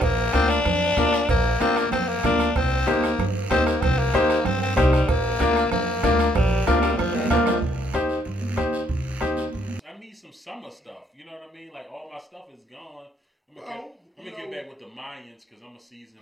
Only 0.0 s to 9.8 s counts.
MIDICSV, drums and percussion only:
0, 0, Header, 1, 3, 480
1, 0, Start_track
1, 0, Key_signature, -3, "minor"
1, 0, Tempo, 316957
1, 32, Time_signature, 4, 2, 24, 8
1, 14832, End_track
2, 0, Start_track
2, 0, Title_t, "Two-headed folk drums"
2, 14, Note_on_c, 9, 37, 85
2, 22, Note_on_c, 9, 36, 80
2, 165, Note_off_c, 9, 37, 0
2, 174, Note_off_c, 9, 36, 0
2, 505, Note_on_c, 9, 37, 77
2, 656, Note_off_c, 9, 37, 0
2, 748, Note_on_c, 9, 37, 83
2, 900, Note_off_c, 9, 37, 0
2, 989, Note_on_c, 9, 37, 81
2, 1141, Note_off_c, 9, 37, 0
2, 1468, Note_on_c, 9, 36, 83
2, 1470, Note_on_c, 9, 37, 81
2, 1620, Note_off_c, 9, 36, 0
2, 1621, Note_off_c, 9, 37, 0
2, 1705, Note_on_c, 9, 37, 87
2, 1857, Note_off_c, 9, 37, 0
2, 1950, Note_on_c, 9, 36, 85
2, 1950, Note_on_c, 9, 37, 78
2, 2101, Note_off_c, 9, 37, 0
2, 2102, Note_off_c, 9, 36, 0
2, 2436, Note_on_c, 9, 37, 79
2, 2588, Note_off_c, 9, 37, 0
2, 2678, Note_on_c, 9, 37, 86
2, 2829, Note_off_c, 9, 37, 0
2, 2918, Note_on_c, 9, 37, 78
2, 3069, Note_off_c, 9, 37, 0
2, 3387, Note_on_c, 9, 37, 88
2, 3389, Note_on_c, 9, 36, 83
2, 3539, Note_off_c, 9, 37, 0
2, 3541, Note_off_c, 9, 36, 0
2, 3632, Note_on_c, 9, 37, 85
2, 3784, Note_off_c, 9, 37, 0
2, 3872, Note_on_c, 9, 36, 84
2, 3877, Note_on_c, 9, 37, 82
2, 4023, Note_off_c, 9, 36, 0
2, 4028, Note_off_c, 9, 37, 0
2, 4357, Note_on_c, 9, 37, 77
2, 4508, Note_off_c, 9, 37, 0
2, 4598, Note_on_c, 9, 37, 90
2, 4750, Note_off_c, 9, 37, 0
2, 4841, Note_on_c, 9, 37, 82
2, 4992, Note_off_c, 9, 37, 0
2, 5309, Note_on_c, 9, 36, 80
2, 5311, Note_on_c, 9, 37, 84
2, 5461, Note_off_c, 9, 36, 0
2, 5463, Note_off_c, 9, 37, 0
2, 5554, Note_on_c, 9, 37, 86
2, 5706, Note_off_c, 9, 37, 0
2, 5787, Note_on_c, 9, 36, 88
2, 5793, Note_on_c, 9, 37, 82
2, 5938, Note_off_c, 9, 36, 0
2, 5944, Note_off_c, 9, 37, 0
2, 6266, Note_on_c, 9, 37, 78
2, 6417, Note_off_c, 9, 37, 0
2, 6508, Note_on_c, 9, 37, 85
2, 6660, Note_off_c, 9, 37, 0
2, 6744, Note_on_c, 9, 37, 80
2, 6895, Note_off_c, 9, 37, 0
2, 7226, Note_on_c, 9, 36, 82
2, 7231, Note_on_c, 9, 37, 84
2, 7377, Note_off_c, 9, 36, 0
2, 7383, Note_off_c, 9, 37, 0
2, 7468, Note_on_c, 9, 37, 86
2, 7619, Note_off_c, 9, 37, 0
2, 7701, Note_on_c, 9, 37, 87
2, 7703, Note_on_c, 9, 36, 83
2, 7853, Note_off_c, 9, 37, 0
2, 7854, Note_off_c, 9, 36, 0
2, 8182, Note_on_c, 9, 37, 82
2, 8333, Note_off_c, 9, 37, 0
2, 8424, Note_on_c, 9, 37, 87
2, 8575, Note_off_c, 9, 37, 0
2, 8655, Note_on_c, 9, 37, 87
2, 8807, Note_off_c, 9, 37, 0
2, 9138, Note_on_c, 9, 36, 91
2, 9138, Note_on_c, 9, 37, 89
2, 9289, Note_off_c, 9, 36, 0
2, 9289, Note_off_c, 9, 37, 0
2, 9389, Note_on_c, 9, 37, 92
2, 9541, Note_off_c, 9, 37, 0
2, 9621, Note_on_c, 9, 36, 81
2, 9626, Note_on_c, 9, 37, 81
2, 9772, Note_off_c, 9, 36, 0
2, 9778, Note_off_c, 9, 37, 0
2, 10104, Note_on_c, 9, 37, 79
2, 10255, Note_off_c, 9, 37, 0
2, 10343, Note_on_c, 9, 37, 86
2, 10494, Note_off_c, 9, 37, 0
2, 10589, Note_on_c, 9, 37, 84
2, 10740, Note_off_c, 9, 37, 0
2, 11061, Note_on_c, 9, 36, 89
2, 11062, Note_on_c, 9, 37, 85
2, 11212, Note_off_c, 9, 36, 0
2, 11214, Note_off_c, 9, 37, 0
2, 11296, Note_on_c, 9, 37, 85
2, 11448, Note_off_c, 9, 37, 0
2, 11543, Note_on_c, 9, 36, 76
2, 11694, Note_off_c, 9, 36, 0
2, 12019, Note_on_c, 9, 37, 69
2, 12171, Note_off_c, 9, 37, 0
2, 12984, Note_on_c, 9, 37, 77
2, 12986, Note_on_c, 9, 36, 72
2, 13136, Note_off_c, 9, 37, 0
2, 13137, Note_off_c, 9, 36, 0
2, 13464, Note_on_c, 9, 36, 78
2, 13615, Note_off_c, 9, 36, 0
2, 13942, Note_on_c, 9, 37, 72
2, 14093, Note_off_c, 9, 37, 0
2, 14832, End_track
3, 0, Start_track
3, 0, Title_t, "Drums"
3, 17, Note_on_c, 9, 74, 74
3, 24, Note_on_c, 9, 56, 97
3, 169, Note_off_c, 9, 74, 0
3, 176, Note_off_c, 9, 56, 0
3, 504, Note_on_c, 9, 73, 73
3, 509, Note_on_c, 9, 63, 84
3, 512, Note_on_c, 9, 56, 68
3, 656, Note_off_c, 9, 73, 0
3, 661, Note_off_c, 9, 63, 0
3, 663, Note_off_c, 9, 56, 0
3, 752, Note_on_c, 9, 73, 73
3, 903, Note_off_c, 9, 73, 0
3, 990, Note_on_c, 9, 74, 69
3, 992, Note_on_c, 9, 56, 83
3, 994, Note_on_c, 9, 64, 89
3, 1141, Note_off_c, 9, 74, 0
3, 1143, Note_off_c, 9, 56, 0
3, 1145, Note_off_c, 9, 64, 0
3, 1466, Note_on_c, 9, 73, 73
3, 1473, Note_on_c, 9, 63, 85
3, 1485, Note_on_c, 9, 56, 69
3, 1617, Note_off_c, 9, 73, 0
3, 1624, Note_off_c, 9, 63, 0
3, 1636, Note_off_c, 9, 56, 0
3, 1710, Note_on_c, 9, 73, 77
3, 1861, Note_off_c, 9, 73, 0
3, 1948, Note_on_c, 9, 74, 69
3, 1957, Note_on_c, 9, 56, 105
3, 2099, Note_off_c, 9, 74, 0
3, 2108, Note_off_c, 9, 56, 0
3, 2427, Note_on_c, 9, 63, 78
3, 2431, Note_on_c, 9, 73, 71
3, 2447, Note_on_c, 9, 56, 71
3, 2579, Note_off_c, 9, 63, 0
3, 2583, Note_off_c, 9, 73, 0
3, 2598, Note_off_c, 9, 56, 0
3, 2670, Note_on_c, 9, 63, 68
3, 2670, Note_on_c, 9, 73, 72
3, 2821, Note_off_c, 9, 73, 0
3, 2822, Note_off_c, 9, 63, 0
3, 2896, Note_on_c, 9, 64, 88
3, 2907, Note_on_c, 9, 74, 72
3, 2926, Note_on_c, 9, 56, 88
3, 3048, Note_off_c, 9, 64, 0
3, 3058, Note_off_c, 9, 74, 0
3, 3077, Note_off_c, 9, 56, 0
3, 3383, Note_on_c, 9, 73, 69
3, 3390, Note_on_c, 9, 63, 87
3, 3390, Note_on_c, 9, 64, 72
3, 3398, Note_on_c, 9, 56, 70
3, 3534, Note_off_c, 9, 73, 0
3, 3541, Note_off_c, 9, 63, 0
3, 3541, Note_off_c, 9, 64, 0
3, 3549, Note_off_c, 9, 56, 0
3, 3622, Note_on_c, 9, 73, 75
3, 3773, Note_off_c, 9, 73, 0
3, 3874, Note_on_c, 9, 56, 100
3, 3874, Note_on_c, 9, 74, 73
3, 4025, Note_off_c, 9, 56, 0
3, 4025, Note_off_c, 9, 74, 0
3, 4345, Note_on_c, 9, 63, 78
3, 4356, Note_on_c, 9, 56, 68
3, 4357, Note_on_c, 9, 73, 73
3, 4497, Note_off_c, 9, 63, 0
3, 4507, Note_off_c, 9, 56, 0
3, 4508, Note_off_c, 9, 73, 0
3, 4587, Note_on_c, 9, 63, 68
3, 4596, Note_on_c, 9, 73, 74
3, 4739, Note_off_c, 9, 63, 0
3, 4748, Note_off_c, 9, 73, 0
3, 4829, Note_on_c, 9, 64, 87
3, 4839, Note_on_c, 9, 74, 70
3, 4840, Note_on_c, 9, 56, 84
3, 4980, Note_off_c, 9, 64, 0
3, 4990, Note_off_c, 9, 74, 0
3, 4992, Note_off_c, 9, 56, 0
3, 5309, Note_on_c, 9, 63, 84
3, 5311, Note_on_c, 9, 56, 71
3, 5311, Note_on_c, 9, 66, 78
3, 5312, Note_on_c, 9, 73, 74
3, 5460, Note_off_c, 9, 63, 0
3, 5462, Note_off_c, 9, 56, 0
3, 5462, Note_off_c, 9, 66, 0
3, 5464, Note_off_c, 9, 73, 0
3, 5550, Note_on_c, 9, 73, 76
3, 5701, Note_off_c, 9, 73, 0
3, 5775, Note_on_c, 9, 64, 71
3, 5791, Note_on_c, 9, 74, 72
3, 5793, Note_on_c, 9, 56, 100
3, 5926, Note_off_c, 9, 64, 0
3, 5942, Note_off_c, 9, 74, 0
3, 5945, Note_off_c, 9, 56, 0
3, 6261, Note_on_c, 9, 63, 81
3, 6265, Note_on_c, 9, 73, 72
3, 6269, Note_on_c, 9, 56, 69
3, 6413, Note_off_c, 9, 63, 0
3, 6417, Note_off_c, 9, 73, 0
3, 6421, Note_off_c, 9, 56, 0
3, 6509, Note_on_c, 9, 73, 74
3, 6660, Note_off_c, 9, 73, 0
3, 6732, Note_on_c, 9, 64, 90
3, 6749, Note_on_c, 9, 56, 83
3, 6756, Note_on_c, 9, 74, 75
3, 6884, Note_off_c, 9, 64, 0
3, 6900, Note_off_c, 9, 56, 0
3, 6907, Note_off_c, 9, 74, 0
3, 7207, Note_on_c, 9, 63, 82
3, 7226, Note_on_c, 9, 56, 73
3, 7240, Note_on_c, 9, 73, 74
3, 7358, Note_off_c, 9, 63, 0
3, 7378, Note_off_c, 9, 56, 0
3, 7391, Note_off_c, 9, 73, 0
3, 7467, Note_on_c, 9, 73, 78
3, 7618, Note_off_c, 9, 73, 0
3, 7703, Note_on_c, 9, 56, 106
3, 7711, Note_on_c, 9, 74, 75
3, 7855, Note_off_c, 9, 56, 0
3, 7862, Note_off_c, 9, 74, 0
3, 8171, Note_on_c, 9, 63, 83
3, 8175, Note_on_c, 9, 56, 66
3, 8185, Note_on_c, 9, 73, 74
3, 8322, Note_off_c, 9, 63, 0
3, 8327, Note_off_c, 9, 56, 0
3, 8336, Note_off_c, 9, 73, 0
3, 8420, Note_on_c, 9, 73, 76
3, 8572, Note_off_c, 9, 73, 0
3, 8653, Note_on_c, 9, 64, 93
3, 8655, Note_on_c, 9, 74, 74
3, 8661, Note_on_c, 9, 56, 87
3, 8805, Note_off_c, 9, 64, 0
3, 8807, Note_off_c, 9, 74, 0
3, 8812, Note_off_c, 9, 56, 0
3, 9132, Note_on_c, 9, 63, 86
3, 9144, Note_on_c, 9, 56, 74
3, 9144, Note_on_c, 9, 66, 76
3, 9147, Note_on_c, 9, 73, 74
3, 9284, Note_off_c, 9, 63, 0
3, 9295, Note_off_c, 9, 56, 0
3, 9295, Note_off_c, 9, 66, 0
3, 9298, Note_off_c, 9, 73, 0
3, 9378, Note_on_c, 9, 73, 80
3, 9529, Note_off_c, 9, 73, 0
3, 9607, Note_on_c, 9, 64, 72
3, 9621, Note_on_c, 9, 74, 78
3, 9623, Note_on_c, 9, 56, 103
3, 9759, Note_off_c, 9, 64, 0
3, 9772, Note_off_c, 9, 74, 0
3, 9774, Note_off_c, 9, 56, 0
3, 10096, Note_on_c, 9, 63, 89
3, 10098, Note_on_c, 9, 73, 75
3, 10108, Note_on_c, 9, 56, 69
3, 10108, Note_on_c, 9, 65, 98
3, 10247, Note_off_c, 9, 63, 0
3, 10249, Note_off_c, 9, 73, 0
3, 10260, Note_off_c, 9, 56, 0
3, 10260, Note_off_c, 9, 65, 0
3, 10341, Note_on_c, 9, 73, 70
3, 10342, Note_on_c, 9, 65, 90
3, 10346, Note_on_c, 9, 63, 71
3, 10492, Note_off_c, 9, 73, 0
3, 10494, Note_off_c, 9, 65, 0
3, 10497, Note_off_c, 9, 63, 0
3, 10581, Note_on_c, 9, 64, 87
3, 10584, Note_on_c, 9, 74, 75
3, 10592, Note_on_c, 9, 56, 90
3, 10732, Note_off_c, 9, 64, 0
3, 10735, Note_off_c, 9, 74, 0
3, 10743, Note_off_c, 9, 56, 0
3, 10816, Note_on_c, 9, 63, 98
3, 10828, Note_on_c, 9, 66, 90
3, 10968, Note_off_c, 9, 63, 0
3, 10974, Note_on_c, 9, 63, 74
3, 10979, Note_off_c, 9, 66, 0
3, 11060, Note_on_c, 9, 73, 74
3, 11074, Note_on_c, 9, 56, 73
3, 11074, Note_on_c, 9, 66, 103
3, 11125, Note_off_c, 9, 63, 0
3, 11211, Note_off_c, 9, 73, 0
3, 11225, Note_off_c, 9, 56, 0
3, 11225, Note_off_c, 9, 66, 0
3, 11300, Note_on_c, 9, 64, 76
3, 11309, Note_on_c, 9, 66, 101
3, 11310, Note_on_c, 9, 73, 80
3, 11451, Note_off_c, 9, 64, 0
3, 11461, Note_off_c, 9, 66, 0
3, 11461, Note_off_c, 9, 73, 0
3, 11539, Note_on_c, 9, 63, 30
3, 11544, Note_on_c, 9, 74, 64
3, 11690, Note_off_c, 9, 63, 0
3, 11696, Note_off_c, 9, 74, 0
3, 12019, Note_on_c, 9, 63, 83
3, 12021, Note_on_c, 9, 73, 66
3, 12171, Note_off_c, 9, 63, 0
3, 12173, Note_off_c, 9, 73, 0
3, 12257, Note_on_c, 9, 73, 60
3, 12409, Note_off_c, 9, 73, 0
3, 12497, Note_on_c, 9, 63, 33
3, 12498, Note_on_c, 9, 74, 64
3, 12648, Note_off_c, 9, 63, 0
3, 12649, Note_off_c, 9, 74, 0
3, 12738, Note_on_c, 9, 63, 65
3, 12890, Note_off_c, 9, 63, 0
3, 12978, Note_on_c, 9, 63, 74
3, 12980, Note_on_c, 9, 73, 62
3, 13130, Note_off_c, 9, 63, 0
3, 13131, Note_off_c, 9, 73, 0
3, 13220, Note_on_c, 9, 73, 65
3, 13372, Note_off_c, 9, 73, 0
3, 13463, Note_on_c, 9, 74, 63
3, 13464, Note_on_c, 9, 63, 33
3, 13614, Note_off_c, 9, 74, 0
3, 13615, Note_off_c, 9, 63, 0
3, 13948, Note_on_c, 9, 63, 85
3, 13961, Note_on_c, 9, 73, 63
3, 14099, Note_off_c, 9, 63, 0
3, 14113, Note_off_c, 9, 73, 0
3, 14183, Note_on_c, 9, 63, 58
3, 14190, Note_on_c, 9, 73, 66
3, 14335, Note_off_c, 9, 63, 0
3, 14341, Note_off_c, 9, 73, 0
3, 14422, Note_on_c, 9, 63, 33
3, 14428, Note_on_c, 9, 74, 62
3, 14573, Note_off_c, 9, 63, 0
3, 14579, Note_off_c, 9, 74, 0
3, 14658, Note_on_c, 9, 63, 66
3, 14809, Note_off_c, 9, 63, 0
3, 14832, End_track
0, 0, End_of_file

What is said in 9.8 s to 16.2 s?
I need some summer stuff. You know what I mean? Like all my stuff is gone. I'm gonna, Well, get, I'm gonna get back with the Mayans because I'm a season